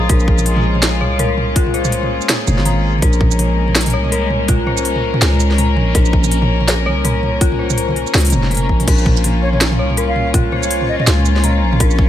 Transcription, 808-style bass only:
0.10 A#1
1.01 C2
2.48 F1
2.58 G#1
3.02 A#1
3.94 C2
5.22 C#2
5.76 A#1
5.95 A#1
6.86 C2
8.15 C#2
8.33 F1
8.69 A#1
8.88 A#1
9.79 C2
11.07 C#2
11.62 A#1
11.80 A#1

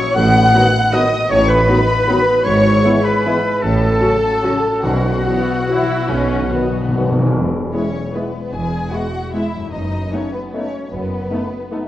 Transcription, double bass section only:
0.15 A1
1.30 A1
2.45 G#1
3.63 A1
4.83 B1
6.09 B1
7.34 E1
8.53 E1
9.73 F#1
10.92 F#1

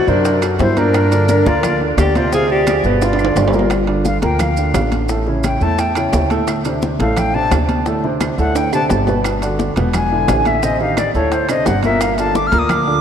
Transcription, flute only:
0.08 A#4
0.60 C5
0.78 A#4
1.47 D5
1.99 D5
2.16 D5
2.33 F5
2.50 D5
3.02 D5
4.05 F5
4.23 G5
4.40 F5
5.45 G5
5.63 A5
5.80 G5
7.01 F5
7.19 G5
7.35 A5
8.39 F#5
8.57 G5
8.74 A5
9.95 G#5
10.47 E5
10.64 D#5
10.81 F5
10.98 D5
11.15 C#5
11.33 C5
11.49 D#5
11.67 F#5
11.84 E5
12.01 F5
12.18 A5
12.36 D6
12.47 F6
12.59 D#6
12.71 D6

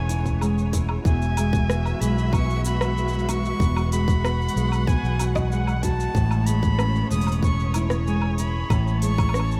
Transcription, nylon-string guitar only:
Already playing: A2 G#3 C#4
0.09 E4
0.42 G#3
0.73 E4
1.06 E2
1.38 G#3
1.70 B3
2.01 G#3
2.33 B3
2.65 F#4
2.97 G#3
3.29 F#4
3.61 E2
3.93 G#3
4.25 B3
4.56 G#3
4.88 B3
5.21 F#4
5.53 G#3
5.84 F#4
6.16 A2
6.49 G#3
6.80 C#4
7.12 G#3
7.44 C#4
7.76 E4
8.08 G#3
8.39 E4
8.72 A2
9.03 G#3
9.34 C#4

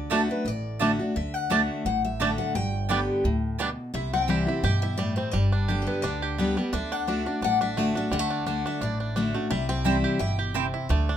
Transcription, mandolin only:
0.10 A3 F#4 D5 A5
0.79 A3 F#4 D5 A5
1.50 A3 F#4 D5 A5
2.20 A3 F#4 D5 A5
2.89 B3 G4 D5 G5
3.59 B3 G4 D5 G5
9.85 C4 E4 C5 G5
10.54 C4 E4 C5 G5

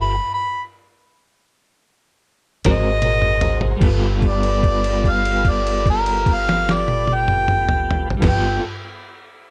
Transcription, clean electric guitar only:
2.66 G#3 C4 F#4 A#4
3.76 G3
3.83 B3
3.87 F4
3.93 A4
8.17 G3
8.23 B3
8.28 F4
8.33 A4

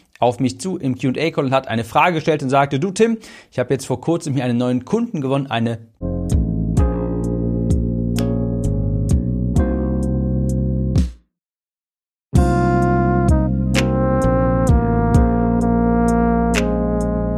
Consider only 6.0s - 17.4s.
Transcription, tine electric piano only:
Already playing: F3 C4 D#4 G#4 D#5 F5
6.75 A#2 A#3 C#4
6.79 G#4 C5
8.15 A#2 A#3 C#4 G#4
8.20 C#5
9.54 C3 A#3 D#4 F#4
9.60 C5
12.33 C3 F#3 A#3 C#4
12.38 C5
12.42 D#4
13.73 C3 A#3 D#4 F#4
13.78 A#4
15.12 A#2 A#3 C#4 G#4
15.17 C5
16.52 A#2 A#3 C#4 G#4
16.57 C5

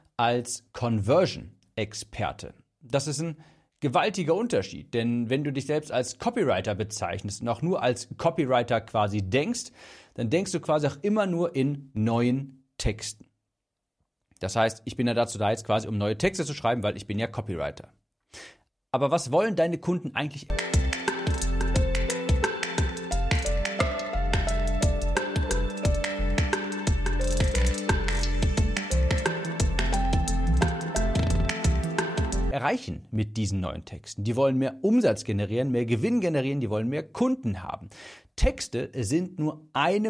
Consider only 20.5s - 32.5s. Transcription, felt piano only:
Already playing: D5
21.74 C5
22.09 B4
22.43 A4
23.11 F5
23.45 D5
23.79 E5
24.13 F5
24.47 E5
24.81 D5
25.15 C5
25.43 C5
25.49 B4
25.83 D5
27.19 C5
27.54 B4
27.88 A4
28.90 C5
29.92 G5
30.61 F5
30.95 E5

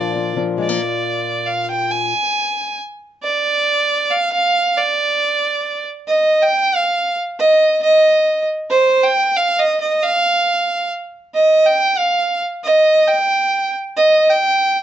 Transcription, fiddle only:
Already playing: D5
0.59 D5
1.46 F5
1.70 G5
1.91 G#5
3.23 D5
4.10 F5
4.32 F5
4.77 D5
6.08 D#5
6.42 G5
6.75 F5
7.39 D#5
7.83 D#5
8.70 C5
9.03 G5
9.36 F5
9.59 D#5
9.80 D#5
10.03 F5
11.34 D#5
11.66 G5
11.98 F5
12.64 D#5
13.07 G5
13.97 D#5
14.29 G5

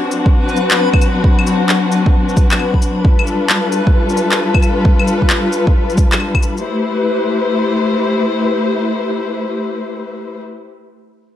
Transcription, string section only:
Already playing: F#3 C4 D4 F#4
3.04 G3 F4 A4 B4
6.65 A3 E4 G4 B4 C5

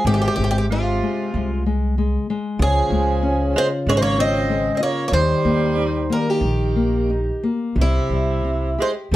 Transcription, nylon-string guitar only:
0.07 G#3
0.39 G#3
0.71 G#3
1.03 G#3
1.35 G#3
1.66 G#3
1.98 G#3
2.30 G#3
2.62 C#3
2.92 G#3
3.23 C#4
3.56 F4
3.88 C#4
4.18 F4
4.49 G#3
4.80 F4
5.13 D#3
5.45 A#3
5.77 D#4
6.10 A#3
6.41 D#3
6.76 A#3
7.10 D#4
7.43 A#3
7.78 C3
8.13 G3
8.45 C3
8.78 G4
9.12 C3

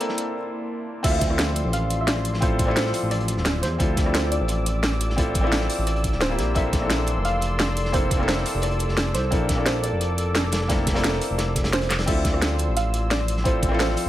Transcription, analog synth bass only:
1.04 D2
1.65 A1
3.03 A1
3.37 D1
3.63 E2
3.80 D2
4.40 A1
5.78 A1
6.13 D1
6.38 A#1
6.56 A#1
7.16 F1
8.54 F1
8.89 F1
9.15 C2
9.32 A#1
9.92 F1
11.30 F1
11.65 F1
11.73 F1
11.90 F1
12.07 D2
12.68 A1
14.06 A1

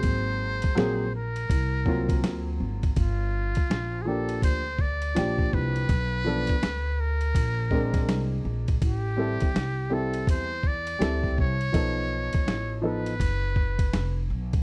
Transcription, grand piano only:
Already playing: F#3 A#3 C4 G#4
0.75 F#3 A#3 C4 G#4
1.85 F#3 A#3 C4 F4
4.05 F3 A#3 D4 G4
5.15 A#2 F3 D4 G4
6.24 F3 B3 D4 A4
7.71 G#3 C4 D4 A#4
9.17 G3 C4 E4 A4
9.90 G3 C4 E4 A4
10.99 G3 C4 E4 A4
11.72 F3 B3 D#4 A4
12.82 F3 B3 D#4 A4

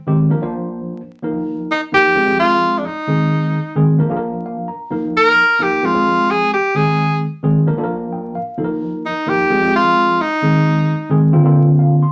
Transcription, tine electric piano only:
0.07 D#3 G#3 C4 G4
0.30 F3 A#3 D4 A#4
0.42 F3 A#3 D4 C5
1.23 F3 A#3 D#4 A#4
1.92 F3 A#3 D#4 A#4
2.15 F3 G#3 C4 G#4
2.26 F3 G#3 C4 G#4
3.07 D#3 G#3 C4 G#4
3.75 D#3 G#3 C4 G#4
3.99 F3 A#3 D4 A#4
4.10 F3 A#3 D4 G#4
4.17 A#4
4.46 F5
4.68 A#5
4.90 F3 A#3 D#4 A#4
5.59 F3 A#3 D#4 A#4
5.83 F3 G#3 C4 G#4
5.94 F3 G#3 C4 G#4
6.74 D#3 G#3 C4 G#4
7.43 D#3 G#3 C4 G#4
7.67 F3 A#3 D4 A#4
7.78 F3 A#3 D4 A4
7.84 A#4
8.12 G5
8.35 F5
8.58 F3 A#3 D#4 A4
8.64 A#4
9.26 F3 A#3 D#4 A#4
9.50 F3 G#3 C4 G#4
9.62 F3 G#3 C4 G4
9.68 G#4
10.42 D#3 G#3 C4 G#4
11.10 D#3 G#3 C4 G#4
11.33 D3 A#3 C4 F4
11.44 D3 A#3 C4 F4
11.79 F5
12.02 C6

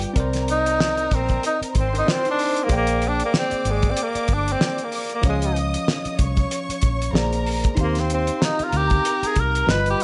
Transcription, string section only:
Already playing: G4 G5
0.16 A#4 A#5
1.75 C5 C6
2.69 D5 D6
5.23 D#5 D#6
6.18 C#5 C#6
7.14 A#4 A#5
7.78 C5 C6
8.41 A#4 A#5
9.68 B4 B5

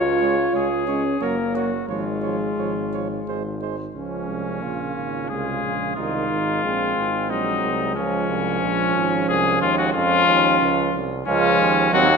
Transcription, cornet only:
Already playing: C#5
0.55 G#4
1.22 A#4
1.55 F#4
1.88 F4
3.93 C#4
5.29 G#4
5.95 F4
7.30 D#4
7.95 C#4
9.28 G#4
9.61 F4
9.78 F#4
9.93 F4
11.26 C#4
11.93 F#4

